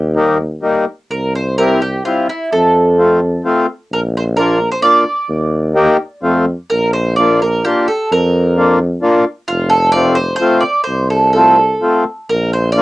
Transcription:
Already playing: tuba D#2, mandolin G4
0.16 accordion G3 A#3 D#4
0.62 accordion G3 A#3 D#4
1.10 tuba C2, mandolin A#4
1.35 mandolin C5
1.58 accordion G3 C4 E4, mandolin A#4
1.82 mandolin G4
2.05 accordion G3 C4 E4, mandolin F4
2.29 mandolin E4
2.53 tuba F2, mandolin A4
2.98 accordion A3 C4 F4
3.45 accordion A3 C4 F4
3.91 tuba A#1, mandolin A#4
4.17 mandolin C5
4.37 accordion A#3 D4 F4, mandolin A#4
4.72 mandolin C5
4.82 accordion A#3 D4 F4, mandolin D5
5.28 tuba D#2
5.75 accordion A#3 D#4 G4
6.22 tuba F2, accordion A3 C4 F4
6.70 tuba A#1, mandolin A#4
6.93 mandolin C5
7.16 accordion A#3 D4 F4, mandolin D5
7.42 mandolin A#4
7.65 accordion A#3 D4 F4, mandolin G4
7.88 mandolin A4
8.12 tuba F2, mandolin A#4
8.57 accordion A#3 D4 F4
9.02 accordion A#3 D4 F4
9.48 tuba F1, mandolin F4
9.70 mandolin A4
9.92 accordion A3 C4 F4, mandolin D5
10.15 mandolin C5
10.36 mandolin C5
10.41 accordion A3 C4 F4
10.61 mandolin D5
10.84 tuba C2, mandolin C5
11.10 mandolin A4
11.33 accordion A3 C4 F4, mandolin A4
11.82 accordion A3 C4 F4
12.29 tuba A#1, mandolin A#4
12.53 mandolin C5
12.72 mandolin D5
12.77 accordion A#3 D4 F4

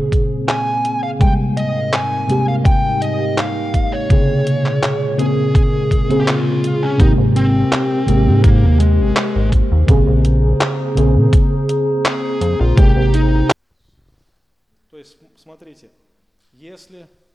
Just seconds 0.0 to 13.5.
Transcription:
Already playing: ambient pad A#2 G#3 C5, fm electric piano C#3 A#3 C4 G#4
0.12 kick, closed hi-hat
0.48 lead electric guitar G#5, clap, closed hi-hat
0.85 closed hi-hat
1.03 lead electric guitar F5
1.19 ambient pad G#2 C4 D#4 A#4, fm electric piano C3 G3 G#3 A#3, lead electric guitar G5, kick, closed hi-hat
1.57 lead electric guitar D#5, closed hi-hat
1.93 lead electric guitar G#5, clap, closed hi-hat
2.28 fm electric piano C3 G#3 A#3 G4, closed hi-hat
2.48 lead electric guitar F5
2.65 lead electric guitar G5, kick, closed hi-hat
3.02 lead electric guitar D#5, closed hi-hat
3.37 lead electric guitar F5, clap, closed hi-hat
3.74 kick, closed hi-hat
3.93 lead electric guitar C#5
4.09 ambient pad A#2 G#3 A#4, fm electric piano C3 C#3 A#3 G#4, kick, closed hi-hat
4.47 closed hi-hat
4.66 clap
4.83 clap, closed hi-hat
5.18 fm electric piano C#3 A#3 C4 G#4, lead electric guitar G#4, closed hi-hat
5.55 lead electric guitar G#4, kick, closed hi-hat
5.91 kick, closed hi-hat
6.08 fm electric piano C#3 A#3 C4 G#4, closed hi-hat
6.20 lead electric guitar G4
6.28 lead electric guitar F4, clap, closed hi-hat
6.64 closed hi-hat
6.83 lead electric guitar C#4
6.98 analog synth bass G#1, fm electric piano C3 G#3 A#3 G4, lead electric guitar D#4, ambient pad G4 A#4 C5, kick, closed hi-hat
7.18 analog synth bass G#1
7.36 lead electric guitar C4, closed hi-hat
7.72 clap, closed hi-hat
8.06 analog synth bass G#1, fm electric piano C3 G#3 A#3 G4, closed hi-hat
8.27 analog synth bass G#2
8.44 lead electric guitar A#3, kick, closed hi-hat
8.63 analog synth bass D#2
8.80 lead electric guitar G#3, closed hi-hat
8.99 analog synth bass G#1
9.16 clap, closed hi-hat
9.35 analog synth bass G#1
9.52 kick, closed hi-hat
9.72 analog synth bass D#2
9.87 analog synth bass A#1, fm electric piano C#3 A#3 C4 G#4, ambient pad G#4 C5 A#5, kick, closed hi-hat
10.07 analog synth bass A#1
10.25 closed hi-hat
10.61 clap, closed hi-hat
10.95 analog synth bass A#1, fm electric piano C#3 A#3 C4 G#4, closed hi-hat
11.16 analog synth bass A#2
11.33 kick, closed hi-hat
11.69 closed hi-hat
12.05 lead electric guitar G#4, clap, closed hi-hat
12.41 analog synth bass F2, closed hi-hat
12.60 analog synth bass A#1, lead electric guitar F4
12.76 analog synth bass G#1, fm electric piano C3 G#3 A#3 G4, ambient pad G#3 G5, lead electric guitar G4, kick, closed hi-hat
12.96 analog synth bass G#1
13.14 lead electric guitar D#4, closed hi-hat

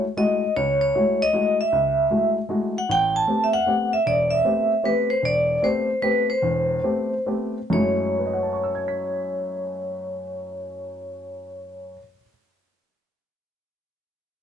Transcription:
0.17 grand piano G#3 A3 E4 F#4, vibraphone D#5
0.56 grand piano C#2, vibraphone C#5
0.81 vibraphone C#5
0.95 grand piano G#3 A3 E4 F#4
1.22 vibraphone D#5
1.33 grand piano G#3 A3 E4 F#4
1.61 vibraphone E5
1.72 grand piano C#2
2.10 grand piano G#3 A3 E4 F#4
2.49 grand piano G#3 A3 E4 F#4
2.78 vibraphone F#5
2.89 grand piano A1, vibraphone G5
3.16 vibraphone A5
3.27 grand piano A3 B3 C4 G4
3.44 vibraphone E5
3.53 vibraphone F#5
3.66 grand piano A3 B3 C4 G4
3.93 vibraphone E5
4.06 grand piano E1, vibraphone D5
4.30 vibraphone E5
4.44 grand piano A3 B3 C4 G4
4.83 grand piano A3 B3 C4 G4, vibraphone B4
5.10 vibraphone C5
5.23 grand piano E1, vibraphone D5
5.62 grand piano A3 B3 C4 G4, vibraphone C5
6.02 grand piano A3 B3 C4 G4, vibraphone B4
6.30 vibraphone C5
6.42 grand piano E1 E2
6.84 grand piano A3 B3 C4 G4
7.26 grand piano A3 B3 C4 G4
7.70 grand piano F#2 F#3 G#3 A3 E4, vibraphone C#5
8.19 grand piano B4
8.26 grand piano D#5
8.33 grand piano F#5
8.43 grand piano A5
8.53 grand piano C#6
8.64 grand piano E6
8.75 grand piano G#6
8.88 grand piano B6

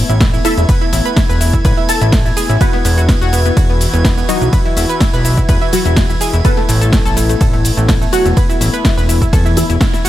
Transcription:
Already playing: analog synth pad A3 B3 E4, synth texture G#6
0.09 analog synth bass A1, synth arpeggio sound E4, closed hi-hat, shaker
0.20 synth arpeggio sound E4, kick, snare, closed hi-hat, ride, shaker
0.34 synth arpeggio sound E4, closed hi-hat, shaker
0.45 synth pluck E4 E5, synth arpeggio sound A4, open hi-hat, shaker
0.58 analog synth bass E1, synth arpeggio sound E4, closed hi-hat, shaker
0.69 synth arpeggio sound B4, kick, closed hi-hat, ride, shaker
0.81 synth arpeggio sound E4, closed hi-hat
0.93 analog synth bass A1, synth arpeggio sound E4, open hi-hat, shaker
1.05 synth arpeggio sound B4, closed hi-hat, shaker
1.16 synth arpeggio sound E4, kick, snare, closed hi-hat, ride, shaker
1.29 analog synth bass E1, synth arpeggio sound B4, closed hi-hat, shaker
1.41 synth arpeggio sound E4, open hi-hat, shaker
1.53 synth arpeggio sound E4, kick, closed hi-hat, shaker
1.65 analog synth bass A1, synth arpeggio sound B4, kick, closed hi-hat, ride, shaker
1.77 synth arpeggio sound E4, closed hi-hat
1.89 synth pluck A4 A5, open hi-hat, shaker
2.01 analog synth bass A1, synth arpeggio sound E4, closed hi-hat, shaker
2.12 synth arpeggio sound E4, kick, snare, closed hi-hat, ride, shaker
2.25 synth arpeggio sound E4, closed hi-hat, shaker
2.37 synth arpeggio sound G#4, open hi-hat, shaker
2.50 analog synth bass A1, synth arpeggio sound E4, closed hi-hat, shaker
2.61 analog synth pad E3 F#4 B4, synth pluck B3 B4, synth arpeggio sound F#4, kick, closed hi-hat, ride, shaker
2.73 synth arpeggio sound B3, snare, closed hi-hat
2.85 analog synth bass E1, synth arpeggio sound B3, open hi-hat, shaker
2.98 synth arpeggio sound F#4, closed hi-hat, shaker
3.09 synth arpeggio sound B3, kick, snare, closed hi-hat, ride, shaker
3.21 analog synth bass E1, synth arpeggio sound F#4, closed hi-hat, shaker
3.33 synth arpeggio sound B3, open hi-hat, shaker
3.46 synth arpeggio sound B3, closed hi-hat, shaker
3.57 analog synth bass E1, synth arpeggio sound F#4, kick, closed hi-hat, ride, shaker
3.70 synth arpeggio sound B3, closed hi-hat
3.81 open hi-hat, shaker
3.94 analog synth bass E1, synth arpeggio sound B3, closed hi-hat, shaker
4.05 synth arpeggio sound B3, kick, snare, closed hi-hat, ride, shaker
4.18 synth arpeggio sound B3, closed hi-hat, shaker
4.29 synth pluck F#3 F#4, synth arpeggio sound D#4, open hi-hat, shaker
4.41 analog synth bass B1, synth arpeggio sound B3, closed hi-hat, shaker
4.53 synth arpeggio sound B4, kick, closed hi-hat, ride, shaker
4.65 synth arpeggio sound E4, closed hi-hat
4.77 analog synth bass E1, synth arpeggio sound E4, open hi-hat, shaker
4.89 synth arpeggio sound B4, closed hi-hat, shaker
5.00 synth arpeggio sound E4, kick, snare, closed hi-hat, ride, shaker
5.13 analog synth bass B1, synth arpeggio sound B4, closed hi-hat, shaker
5.25 synth arpeggio sound E4, open hi-hat, shaker
5.37 synth arpeggio sound E4, kick, closed hi-hat, shaker
5.49 analog synth bass E1, synth arpeggio sound B4, kick, closed hi-hat, ride, shaker
5.61 synth arpeggio sound E4, closed hi-hat
5.73 synth pluck F#3 F#4, open hi-hat, shaker
5.86 analog synth bass E1, synth arpeggio sound E4, closed hi-hat, shaker
5.96 synth arpeggio sound E4, kick, snare, closed hi-hat, ride, shaker
6.10 synth arpeggio sound E4, closed hi-hat, shaker
6.21 synth arpeggio sound G#4, open hi-hat, shaker
6.33 analog synth bass E1, synth arpeggio sound E4, closed hi-hat, shaker
6.45 analog synth pad A3 B3, synth pluck B3 B4, synth arpeggio sound A4, kick, closed hi-hat, ride, shaker
6.57 synth arpeggio sound A3, snare, closed hi-hat
6.69 analog synth bass A1, synth arpeggio sound A3, open hi-hat, shaker
6.81 synth arpeggio sound A4, closed hi-hat, shaker
6.93 synth arpeggio sound A3, kick, snare, closed hi-hat, ride, shaker
7.05 analog synth bass A1, synth arpeggio sound A4, closed hi-hat, shaker
7.17 synth arpeggio sound A3, open hi-hat, shaker
7.29 synth arpeggio sound A3, closed hi-hat, shaker
7.41 analog synth bass A1, synth arpeggio sound A4, kick, closed hi-hat, ride, shaker
7.53 synth arpeggio sound A3, closed hi-hat
7.65 open hi-hat, shaker
7.77 analog synth bass A1, synth arpeggio sound A3, closed hi-hat, shaker
7.88 synth arpeggio sound A3, kick, snare, closed hi-hat, ride, shaker
8.02 synth arpeggio sound A3, closed hi-hat, shaker
8.13 synth pluck F#3 F#4, synth arpeggio sound F#4, open hi-hat, shaker
8.25 analog synth bass E1, synth arpeggio sound A3, closed hi-hat, shaker
8.37 synth arpeggio sound B4, kick, closed hi-hat, ride, shaker
8.49 synth arpeggio sound E4, closed hi-hat, shaker
8.61 analog synth bass A1, synth arpeggio sound E4, open hi-hat, shaker
8.74 synth arpeggio sound B4, closed hi-hat, shaker
8.85 synth arpeggio sound E4, kick, snare, closed hi-hat, ride, shaker
8.97 analog synth bass E1, synth arpeggio sound B4, closed hi-hat, shaker
9.09 synth arpeggio sound E4, open hi-hat, shaker
9.22 synth arpeggio sound E4, kick, closed hi-hat, shaker
9.33 analog synth bass E2, synth arpeggio sound A4, kick, closed hi-hat, ride, shaker
9.46 synth arpeggio sound E4, closed hi-hat, shaker
9.57 synth pluck E3 E4, open hi-hat, shaker
9.69 analog synth bass E1, synth arpeggio sound E4, closed hi-hat, shaker
9.81 synth arpeggio sound E4, kick, snare, closed hi-hat, ride, shaker
9.93 synth arpeggio sound E4, snare, closed hi-hat, shaker
10.05 synth arpeggio sound F#4, open hi-hat, shaker

